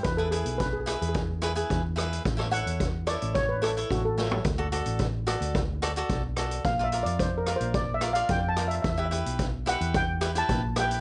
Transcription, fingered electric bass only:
\new Staff \with { instrumentName = "Fingered electric bass" } { \clef bass \time 4/4 \key e \dorian \tempo 4 = 109 e,8. b,,4 e,4~ e,16 e,4 | a,,8. e,4 a,,4~ a,,16 a,,4 | d,8. a,,4 d,4~ d,16 b,,4 | bes,,8. f,4 bes,,4~ bes,,16 f,4 |
e,8. b,,4 e,4~ e,16 bes,,4 | }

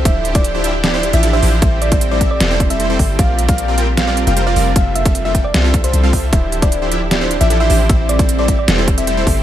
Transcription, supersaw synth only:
\new Staff \with { instrumentName = "Supersaw synth" } { \time 4/4 \key d \minor \tempo 4 = 153 <f d' e' g' c''>8. <f d' e' g' c''>8 <f d' e' g' c''>16 <f d' e' g' e''>16 r16 <f d' e' g' d''>16 <f d' e' g' c''>8 <f d' e' g' e''>16 <f d' e' g' a'>16 <f d' e' g' c''>16 <f d' e' g' c''>8 | <g c' e' a' c''>8. <g c' e' a' c''>8 <g c' e' a' c''>16 <g c' e' a' e''>16 r16 <g c' e' a' d''>16 <g c' e' a' c''>8 <g c' e' a' e''>16 <g c' e' a' c''>16 <g c' e' a' c''>16 <g c' e' a' c''>8 | <g c' f' bes' d''>8. <g c' f' bes' d''>8 <g c' f' bes' d''>16 <g c' f' bes' g''>16 r16 <g c' f' bes' f''>16 <g c' f' bes' d''>8 <g c' f' bes' g''>16 <g c' f' bes' c''>16 <g c' f' bes' d''>16 <g c' f' bes' d''>8 | <g c' f' a' e''>8. <g c' f' a' e''>8 <g c' f' a' e''>16 <g c' f' a' g''>16 r16 <g c' f' a' f''>16 <g c' f' a' e''>8 <g c' f' a' e''>8 <g c' f' a' f''>16 <g c' f' a' e''>8 |
<f d' e' g' c''>8. <f d' e' g' c''>8 <f d' e' g' c''>16 <f d' e' g' e''>16 r16 <f d' e' g' d''>16 <f d' e' g' c''>8 <f d' e' g' e''>16 <f d' e' g' a'>16 <f d' e' g' c''>16 <f d' e' g' c''>8 | <g c' e' a' c''>8. <g c' e' a' c''>8 <g c' e' a' c''>16 <c' e' a' e''>16 r16 <g c' e' a' d''>16 <g c' e' a' c''>8 <g c' e' a' e''>16 <g c' e' a' c''>16 <g c' e' a' c''>16 <c' a'>8 | }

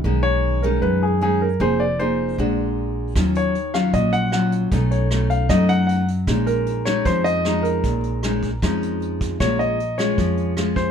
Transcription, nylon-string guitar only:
\new Staff \with { instrumentName = "Nylon-string guitar" } { \time 4/4 \key bes \minor \tempo 4 = 154 << { <dis gis cis'>4. <dis gis cis'>4. <dis gis cis'>8 r8 | <bes ees' aes'>8 r8 <bes ees' aes'>4 <aes d' fis'>2 | <ges des' f'>4 r8 <ges des' f'>4. <ges des' f'>4 | <a cis' dis'>4 <a cis' dis'>4 <a cis' dis'>4. r8 |
<aes des' ees'>4. <aes des' ees'>4. <aes des' ees'>4~ | <aes des' ees'>4 <aes des' ees'>8 r8 <aes des' ees'>2 | <aes des' f'>4 r8 <aes des' f'>4. <aes des' f'>4 | } \\ { b,2 fis,2 | f2 bes,2 | ees2 bes,2 | b,2 fis2 |
bes,2 f2 | bes,2 f2 | bes,2 f2 | } >> }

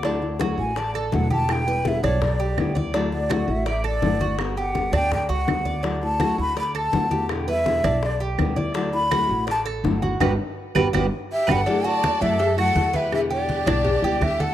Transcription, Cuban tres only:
\new Staff \with { instrumentName = "Cuban tres" } { \time 4/4 \key d \major \tempo 4 = 165 d'4 fis'4 d''8 a'4 g'8~ | g'8 b'4 d'4 g'4 d''8 | d'4 fis'4 d''8 a'4 fis'8~ | fis'8 g'4 d'4 fis'4 d''8 |
d'4 fis'4 d''8 a'4 g'8~ | g'8 b'4 d'4 g'4 d''8 | d'4 fis'4 d''8 a'4 fis'8 | <fis' g' b'>8 r4 <fis' g' b'>8 <fis' g' b'>8 r4 <fis' g' b'>8 |
d'8 fis'4 d''8 a'8 fis'4 b'8~ | b'8 g'4 d'4 g'4 a'8 | }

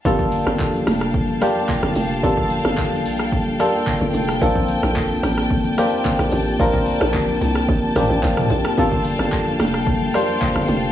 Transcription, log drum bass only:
\new Staff \with { instrumentName = "Log drum bass" } { \clef bass \time 4/4 \key g \minor \tempo 4 = 110 g,,8. g,,8. f,,4 r8. g,,16 f,,8 | g,,8. g,,8. bes,,4 r8. g,,16 f,,8 | bes,,8. bes,,8. a,,4 r8. bes,,16 a,,8 | bes,,8. bes,,8. c,8 bes,,16 r16 a,,16 a,,16 bes,,16 r16 bes,,16 r16 |
g,,8. g,,8. f,,4 r8. g,,16 f,,8 | }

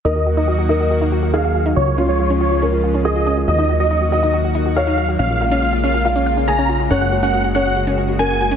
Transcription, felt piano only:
\new Staff \with { instrumentName = "Felt piano" } { \time 4/4 \key ees \minor \tempo 4 = 140 bes'4. bes'4. aes'4~ | aes'8 f'4. bes'4 aes'4 | ees''4. ees''4. des''4~ | des''8 f''4. f''4 aes''4 |
des''4. des''4. bes'4 | }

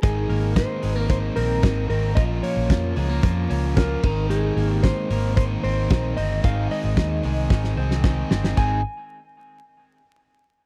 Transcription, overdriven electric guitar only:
\new Staff \with { instrumentName = "Overdriven electric guitar" } { \time 4/4 \key aes \major \tempo 4 = 112 <aes, ees aes c' ees' bes'>4. <aes c' ees' bes'>4 <aes c' ees' bes'>8 <aes c' ees' bes'>8 <aes c' ees' bes'>8 | <bes, f bes des' f' bes'>4. <bes des' f' bes'>4 <bes des' f' bes'>8 <bes des' f' bes'>8 <aes c' ees' bes'>8 | <aes, ees aes c' ees' bes'>4. <aes c' ees' bes'>4 <aes c' ees' bes'>8 <aes c' ees' bes'>8 <aes c' ees' bes'>8 | <aes, ees aes c' ees' aes'>4. <aes c' ees' aes'>4 <aes c' ees' aes'>8 <aes c' ees' aes'>8 <aes c' ees' aes'>8 |
<aes, ees aes c' ees' aes'>8 r2. r8 | }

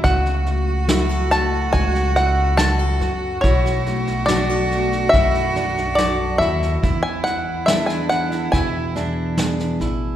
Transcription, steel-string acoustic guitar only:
\new Staff \with { instrumentName = "Steel-string acoustic guitar" } { \time 4/4 \key fis \minor \tempo 4 = 71 << { <a fis'>8 a8 fis'16 a'16 a4 cis'8 fis'16 a'8. | r8 a8 fis'16 a'16 a4 d'8 a'4 | r8 e'8 gis'8 e'4 gis'8 gis'4 | } \\ { cis4 fis4 cis4 fis4 | b,4 fis4 fis,4 fis4 | e4 b4 b,4 b4 | } >> }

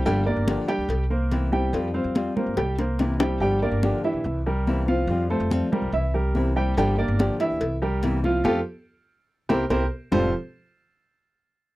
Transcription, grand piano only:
\new Staff \with { instrumentName = "Grand piano" } { \time 4/4 \key f \major \tempo 4 = 143 <g g' g''>8 <bes bes' d''>4 <g g' g''>4 <bes bes' c''>4 <g g' g''>8~ | <g g' g''>8 <c' c'' f''>4 <bes bes' c''>8 <g g' g''>8 <bes bes' c''>4 <g g' g''>8 | <g g' g''>8 <bes bes' d''>4 <e e' e''>4 <g g' bes'>4 <f f' f''>8~ | <f f' f''>8 <a a' c''>4 <g g' bes'>8 <e e' e''>8 <g g' bes'>4 <g g' g''>8 |
<g g' g''>8 <bes bes' d''>4 <e e' e''>4 <g g' bes'>4 <f f' f''>8 | <f' g' a'>8 r2 <g' bes' c''>8 <g' bes' c''>8 r8 | <f c' f' g' a' c''>8 r2. r8 | }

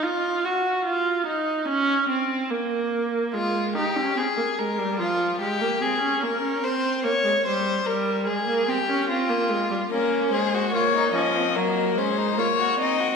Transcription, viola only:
\new Staff \with { instrumentName = "Viola" } { \time 4/4 \key f \phrygian \tempo 4 = 73 f'8 ges'8 f'8 ees'8 des'8 c'8 bes4 | aes8 ees'16 des'16 c'16 bes16 aes16 g16 f8 aes16 bes16 c'16 des'16 bes16 des'16 | c'8 bes16 aes16 g8 g8 aes16 bes16 c'16 des'16 c'16 bes16 aes16 g16 | bes8 aes8 bes8 f8 ges8 aes8 bes8 c'8 | }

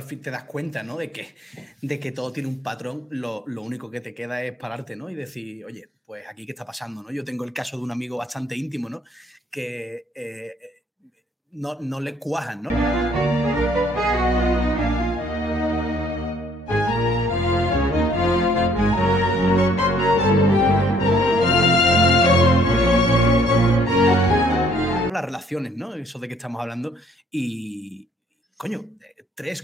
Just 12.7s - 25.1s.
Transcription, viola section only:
\new Staff \with { instrumentName = "Viola section" } { \time 3/4 \key ees \minor \tempo 4 = 145 << { r2. | r2. | r2. | \key bes \minor r8 aes8 bes4 f4 |
des8 ees8 f4 f8 aes8 | des'16 ges'16 des'16 ges'16 des'16 ges'16 des'16 ges'16 des'16 ges'16 des'16 ges'16 | c'16 e'16 c'16 e'16 c'16 e'16 c'16 e'16 c'16 e'16 c'16 e'16 | c'16 f'16 c'16 f'16 c'16 f'16 c'16 f'16 c'16 f'16 c'16 f'16 |
des'16 f'16 des'16 f'16 des'16 f'16 des'16 f'16 des'16 f'16 des'16 f'16 | des'4 ees'4 ees'4 | } \\ { ces'4 bes4 d'4 | b2 bes4 | bes2~ bes8 r8 | r2. |
r2. | ges16 bes16 ges16 bes16 ges16 bes16 ges16 bes16 ges16 bes16 ges16 bes16 | g16 bes16 g16 bes16 g16 bes16 g16 bes16 g16 bes16 g16 bes16 | f16 a16 f16 a16 f16 a16 f16 a16 f16 a16 f16 a16 |
f16 bes16 f16 bes16 f16 bes16 f16 bes16 f16 bes16 f16 bes16 | bes4 c'4 a8 ges8 | } >> }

